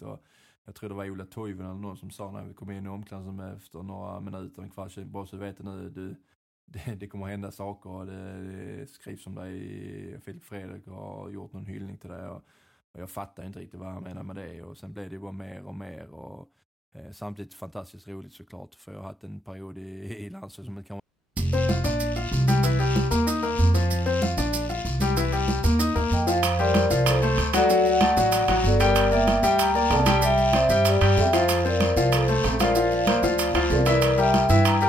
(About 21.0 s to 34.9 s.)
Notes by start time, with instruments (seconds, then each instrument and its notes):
21.37 upright bass F1, high conga, long guiro, maracas
21.53 grand piano C4 C5, high conga, maracas
21.68 grand piano F4 F5, high conga, short guiro, maracas
21.84 upright bass A#1, grand piano D4 D5, short guiro, maracas
22.00 high conga, long guiro, maracas
22.16 grand piano F4 F5, high conga, maracas
22.32 upright bass C2, high conga, short guiro, maracas
22.48 grand piano G3 G4, high conga, short guiro, maracas
22.63 grand piano E3 E4, long guiro, maracas
22.79 grand piano G3 G4, high conga, maracas
22.96 high conga, short guiro, maracas
23.11 upright bass D#2, grand piano A#3 A#4, high conga, short guiro, maracas
23.27 grand piano D#4 D#5, high conga, long guiro, maracas
23.43 grand piano A#3 A#4, high conga, maracas
23.58 upright bass F2, high conga, short guiro, maracas
23.74 grand piano F3 F4, high conga, short guiro, maracas
23.90 high conga, long guiro, maracas
24.06 grand piano C4 C5, high conga, maracas
24.22 grand piano F4 F5, high conga, short guiro, maracas
24.37 upright bass A#1, grand piano D4 D5, short guiro, maracas
24.53 high conga, long guiro, maracas
24.69 grand piano F4 F5, high conga, maracas
24.85 upright bass C2, high conga, short guiro, maracas
25.00 grand piano G3 G4, high conga, short guiro, maracas
25.17 grand piano E3 E4, long guiro, maracas
25.32 grand piano G3 G4, high conga, maracas
25.48 high conga, short guiro, maracas
25.64 upright bass D#2, grand piano A#3 A#4, high conga, short guiro, maracas
25.79 grand piano D#4 D#5, high conga, long guiro, maracas
25.95 upright bass D#2, grand piano A#3 A#4, high conga, maracas
26.11 upright bass F2, vibraphone D#5 G5, high conga, short guiro, maracas
26.27 grand piano F3 F4, vibraphone C5 F5, high conga, short guiro, maracas
26.43 high conga, high timbale, long guiro, maracas
26.59 grand piano G3 G4 C5, vibraphone A#4 D5, high conga, maracas
26.74 high conga, high timbale, short guiro, maracas
26.90 upright bass C2, grand piano F3 F4 F5, short guiro, maracas
27.06 vibraphone A4 C5, high conga, high timbale, long guiro, maracas
27.22 grand piano A3 A4 C5, high conga, maracas
27.38 upright bass D2, high conga, high timbale, short guiro, maracas
27.53 grand piano F#3 F#4 F#5, vibraphone A4 D5, high conga, high timbale, short guiro, maracas
27.69 grand piano F#3 F#4 F#5, high conga, long guiro, maracas
27.85 vibraphone D5 F#5, high conga, maracas
28.01 grand piano A3 A4 D5, high conga, high timbale, short guiro, maracas
28.17 upright bass A1, grand piano F#3 F#4 F#5, high conga, short guiro, maracas
28.32 high conga, high timbale, long guiro, maracas
28.48 upright bass A1, grand piano F#3 F#4 F#5, high conga, high timbale, maracas
28.64 upright bass G1, vibraphone A4 D5, high conga, short guiro, maracas
28.80 grand piano G3 G4 G5, vibraphone A#4 D5, high conga, high timbale, short guiro, maracas
28.96 high conga, high timbale, long guiro, maracas
29.11 grand piano A#3 A#4 D5, vibraphone E5 G5, high conga, maracas
29.27 high conga, high timbale, short guiro, maracas
29.43 upright bass D2, grand piano G3 G4 G5, short guiro, maracas
29.59 vibraphone G5 A#5, high conga, high timbale, long guiro, maracas
29.74 grand piano A#3 A#4 D5, vibraphone G5 A#5, high conga, maracas
29.90 upright bass C2, vibraphone D5 A5, high conga, high timbale, low timbale, short guiro, maracas
30.06 grand piano G3 G4 G5, high conga, high timbale, short guiro, maracas
30.22 grand piano G3 G4 G5, vibraphone E5 G5, high conga, long guiro, maracas
30.37 high conga, maracas
30.53 grand piano C4 C5 D5, vibraphone C5 E5, high conga, high timbale, short guiro, maracas
30.69 upright bass G2, grand piano G3 G4 G5, high conga, short guiro, maracas
30.85 vibraphone G4 D5, high conga, high timbale, long guiro, maracas
31.01 upright bass G2, grand piano G3 G4 G5, high conga, high timbale, maracas
31.17 upright bass F2, vibraphone E5 G5, high conga, low timbale, short guiro, maracas
31.33 grand piano F3 F4 F5, vibraphone C5 F5, high conga, high timbale, short guiro, maracas
31.49 high conga, high timbale, long guiro, maracas
31.65 grand piano C4 F4 C5, vibraphone A#4 D5, high conga, maracas
31.80 high conga, high timbale, short guiro, maracas
31.96 upright bass C2, grand piano F3 F4 F5, short guiro, maracas
32.12 vibraphone A4 C5, high conga, high timbale, long guiro, maracas
32.28 grand piano A3 A4 C5, high conga, maracas
32.44 upright bass A#1, high conga, high timbale, low timbale, short guiro, maracas
32.60 grand piano F3 F4 F5, vibraphone A#4 D5, high conga, high timbale, short guiro, maracas
32.75 grand piano F3 F4 F5, long guiro, maracas
32.91 vibraphone D5 F5, high conga, maracas
33.07 grand piano A#3 A#4 C5, high conga, high timbale, short guiro, maracas
33.22 upright bass D2, grand piano F3 F4 F5, high conga, short guiro, maracas
33.39 high conga, high timbale, long guiro, maracas
33.54 upright bass D2, grand piano F3 F4 F5, high conga, high timbale, maracas
33.70 upright bass C2, vibraphone A#4 D5, high conga, low timbale, short guiro, maracas
33.86 grand piano E3 E4 E5, vibraphone A#4 D5, high conga, high timbale, short guiro, maracas
34.02 high conga, high timbale, long guiro, maracas
34.18 grand piano G3 G4 A#4, vibraphone E5 G5, high conga, maracas
34.34 high conga, high timbale, short guiro, maracas
34.49 upright bass G2, grand piano E3 E4 E5, short guiro, maracas
34.65 vibraphone G5 A#5, high conga, high timbale, long guiro, maracas
34.81 grand piano G3 G4 A#4, vibraphone G5 A#5, high conga, maracas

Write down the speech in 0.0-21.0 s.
Och jag tror det var Ola Toivonen eller någon som sa när vi kom in i omklädningsrummet efter några minuter, en kvart bara så du vet nu, du, det, det kommer hända saker och det, det skrivs om dig. Filip Fredrik har gjort någon hyllning till det. Och, och jag fattar inte riktigt vad han menar med det och sen blev det bara mer och mer. Och, Samtidigt fantastiskt roligt såklart, för jag har haft en period i, i landslaget som kanske